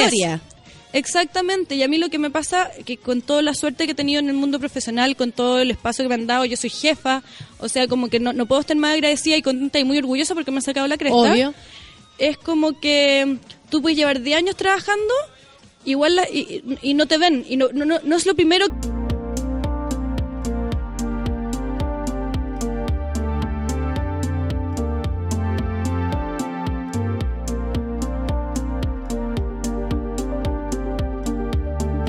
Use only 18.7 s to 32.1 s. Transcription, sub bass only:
18.70 20.44 A#1 medium
20.45 20.66 A#1 loud
20.72 22.84 G1 loud
22.88 23.92 D2 medium
23.96 24.73 F2 medium
24.77 24.99 D2 medium
25.04 26.08 F2 medium
26.12 26.34 F1 medium
26.94 27.15 G2 medium
27.21 28.82 A#1 loud
28.83 29.32 F1 loud
29.37 31.49 G1 loud
31.53 32.08 D2 medium

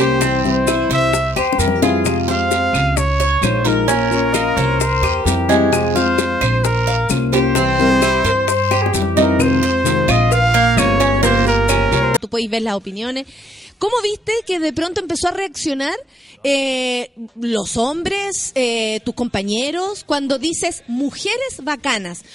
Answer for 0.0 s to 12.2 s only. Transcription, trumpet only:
0.00 0.42 C5 medium
0.47 0.89 C5 medium
0.93 1.35 E5 loud
2.30 2.99 F5 loud
2.97 3.45 C#5 loud
3.44 3.69 C5 medium
3.68 5.51 A#4 medium
5.95 6.66 C5 loud
6.64 7.10 A#4 loud
7.33 8.90 C5 loud
9.18 9.43 A#4 medium
9.42 10.12 C5 loud
10.11 10.34 D#5 loud
10.33 10.80 F5 loud
10.79 11.23 C#5 loud
11.23 11.45 C5 loud
11.47 12.17 A#4 loud

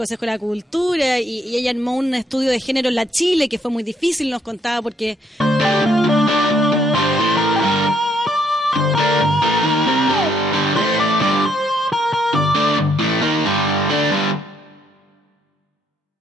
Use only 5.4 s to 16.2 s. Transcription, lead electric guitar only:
5.41 5.62 C5 medium
5.65 5.85 G4 medium
5.86 6.06 F4 loud
6.09 6.28 D4 loud
6.29 6.94 D4 medium
6.94 7.37 C5 medium
7.37 7.53 A#4 medium
7.56 7.63 G4 medium
7.56 8.24 A#4 loud
8.27 8.75 D5 loud
8.73 8.95 C5 loud
8.95 10.27 A#4 medium
10.76 10.97 C5 loud
11.00 11.21 D5 medium
11.22 11.45 D5 loud
11.46 11.86 C5 medium
11.92 12.11 A#4 medium
12.14 12.33 A#4 medium
12.35 12.76 D5 medium

